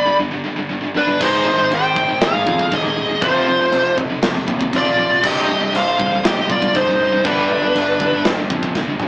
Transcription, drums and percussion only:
1.21 kick, crash, china
1.71 china
1.96 kick
2.21 snare, china
2.47 kick
2.59 kick
2.72 kick, china
3.22 kick, china
3.72 china
3.98 kick
4.22 snare, china
4.48 kick
4.61 kick
4.73 kick, china
5.23 kick, china, crash
5.75 china
6.00 kick
6.25 snare, china
6.50 kick
6.62 kick
6.75 kick, china
7.25 kick, china
7.75 china
8.00 kick
8.25 snare, china
8.50 kick
8.63 kick
8.75 kick, snare
9.00 mid tom

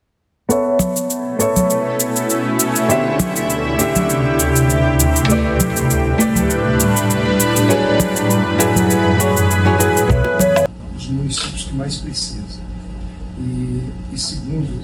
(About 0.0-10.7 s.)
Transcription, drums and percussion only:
0.50 cabasa
0.79 high conga, cabasa
0.96 cabasa
1.10 cabasa
1.40 cabasa
1.56 high conga, cabasa
1.70 cabasa
2.00 cabasa
2.16 cabasa
2.30 cabasa
2.60 cabasa
2.76 cabasa
2.90 cabasa
3.19 high conga, cabasa
3.36 cabasa
3.50 cabasa
3.80 cabasa
3.96 high conga, cabasa
4.10 cabasa
4.40 cabasa
4.56 cabasa
4.70 cabasa
5.00 cabasa
5.16 cabasa
5.30 cabasa
5.60 high conga, cabasa
5.76 cabasa
5.91 cabasa
6.21 cabasa
6.35 high conga, cabasa
6.50 cabasa
6.80 cabasa
6.97 cabasa
7.10 cabasa
7.40 cabasa
7.56 cabasa
7.70 cabasa
8.00 high conga, cabasa
8.16 cabasa
8.31 cabasa
8.60 cabasa
8.76 high conga, cabasa
8.90 cabasa
9.21 cabasa
9.37 cabasa
9.51 cabasa
9.81 cabasa
9.97 cabasa
10.10 kick, cabasa
10.24 high bongo
10.39 high conga, cabasa
10.56 cabasa, low woodblock

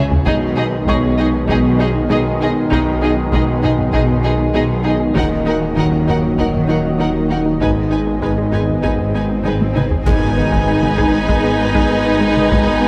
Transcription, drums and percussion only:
0.11 taiko low
0.26 taiko
0.88 taiko
1.49 taiko
2.71 taiko
3.33 taiko
3.64 taiko low-mid
3.79 taiko low-mid
3.94 taiko
4.10 taiko low-mid
5.16 taiko
5.77 taiko
6.08 taiko low-mid
6.24 taiko low-mid
6.39 taiko
6.55 taiko low-mid
7.61 taiko
8.23 taiko
8.53 taiko low-mid
8.69 taiko low-mid
8.84 taiko
8.99 taiko low-mid
9.45 taiko high
9.61 taiko high
9.76 taiko mid
9.91 taiko low
10.06 taiko
10.52 taiko
10.83 taiko mid
10.98 taiko
11.29 taiko
11.76 taiko
12.37 taiko mid
12.52 taiko

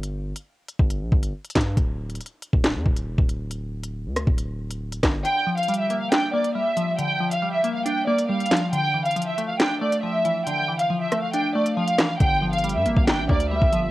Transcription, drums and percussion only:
0.03 closed hi-hat
0.36 closed hi-hat
0.68 closed hi-hat
0.79 kick
0.90 closed hi-hat
1.12 kick
1.23 closed hi-hat
1.45 closed hi-hat
1.50 closed hi-hat
1.55 kick, snare, clap, closed hi-hat
1.61 closed hi-hat
1.77 kick, closed hi-hat
2.10 closed hi-hat
2.15 closed hi-hat
2.21 closed hi-hat
2.26 closed hi-hat
2.42 closed hi-hat
2.53 kick
2.64 snare, clap, closed hi-hat
2.86 kick
2.97 closed hi-hat
3.18 kick
3.29 closed hi-hat
3.51 closed hi-hat
3.84 closed hi-hat
4.16 cross-stick, closed hi-hat
4.27 kick
4.38 closed hi-hat
4.71 closed hi-hat
4.92 closed hi-hat
5.03 kick, cross-stick, snare, clap, closed hi-hat
5.25 closed hi-hat
5.58 closed hi-hat
5.63 closed hi-hat
5.68 closed hi-hat
5.74 closed hi-hat
5.90 closed hi-hat
6.12 snare, clap, closed hi-hat
6.45 closed hi-hat
6.77 closed hi-hat
6.99 closed hi-hat
7.32 closed hi-hat
7.64 closed hi-hat
7.86 closed hi-hat
8.18 closed hi-hat
8.40 closed hi-hat
8.46 closed hi-hat
8.51 snare, clap, closed hi-hat
8.56 closed hi-hat
8.73 closed hi-hat
9.05 closed hi-hat
9.11 closed hi-hat
9.16 closed hi-hat
9.22 closed hi-hat
9.38 closed hi-hat
9.60 snare, clap, closed hi-hat
9.92 closed hi-hat
10.25 closed hi-hat
10.47 closed hi-hat
10.79 closed hi-hat
11.12 cross-stick, closed hi-hat
11.34 closed hi-hat
11.66 closed hi-hat
11.88 closed hi-hat
11.99 cross-stick, snare, clap, closed hi-hat
12.21 kick, closed hi-hat
12.53 closed hi-hat
12.59 closed hi-hat
12.64 closed hi-hat
12.69 closed hi-hat
12.86 closed hi-hat
12.97 kick
13.08 snare, clap, closed hi-hat
13.29 kick
13.40 closed hi-hat
13.62 kick
13.73 closed hi-hat

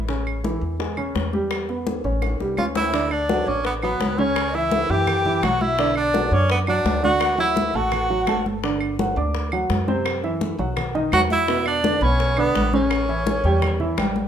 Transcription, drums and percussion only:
0.09 high bongo, high conga
0.27 high conga, claves
0.44 high bongo, high conga
0.62 high conga
0.80 high bongo, high conga
0.97 high conga, claves
1.16 high bongo, low bongo, high conga
1.33 high conga
1.51 high bongo, high conga, claves
1.69 high bongo, high conga
1.87 high bongo, high conga
2.04 high bongo, high conga
2.22 high bongo, high conga, claves
2.40 high bongo, high conga
2.57 low bongo, high conga, claves
2.75 low bongo, high conga
2.94 high bongo, high conga
3.11 high conga, claves
3.29 high bongo, high conga
3.47 high conga
3.65 high bongo, high conga
3.83 high conga, claves
4.01 high bongo, low bongo, high conga
4.18 high conga
4.36 high bongo, high conga, claves
4.54 high bongo, high conga
4.71 high bongo, high conga
4.89 high bongo, high conga
5.07 high bongo, high conga, low conga, claves
5.25 high conga, low conga
5.43 high bongo, low bongo, high conga, claves
5.61 high bongo, high conga
5.79 high bongo, high conga
5.96 high conga, claves
6.14 high bongo, high conga
6.32 high conga
6.50 high bongo, high conga
6.67 high conga, claves
6.86 high bongo, low bongo, high conga
7.04 high conga
7.20 high bongo, high conga, claves
7.39 high bongo, high conga
7.56 high bongo, high conga
7.74 high bongo, high conga
7.92 high bongo, high conga, low conga, claves
8.10 high conga
8.27 high bongo, low bongo, high conga, claves
8.46 high bongo, high conga
8.64 high bongo, high conga
8.81 high conga, claves
8.99 high bongo, high conga
9.17 high conga
9.35 high bongo, high conga
9.52 high conga, claves
9.70 high bongo, low bongo, high conga
9.88 high conga
10.05 high bongo, high conga, claves
10.24 high bongo, high conga
10.41 high bongo, high conga
10.59 high bongo, high conga
10.77 high bongo, high conga, low conga, claves
10.95 high conga, low conga
11.12 high bongo, low bongo, high conga, claves
11.30 high bongo, high conga
11.48 high bongo, high conga
11.66 high conga, claves
11.84 high bongo, high conga
12.02 high conga
12.20 high bongo, high conga
12.37 high conga, claves
12.55 high bongo, low bongo, high conga
12.73 high conga
12.90 high bongo, high conga, claves
13.09 high bongo, high conga
13.26 high bongo, high conga
13.44 high bongo, high conga
13.62 high bongo, high conga, low conga, claves
13.80 high conga, low conga
13.98 high bongo, low bongo, high conga, claves
14.16 high bongo, high conga

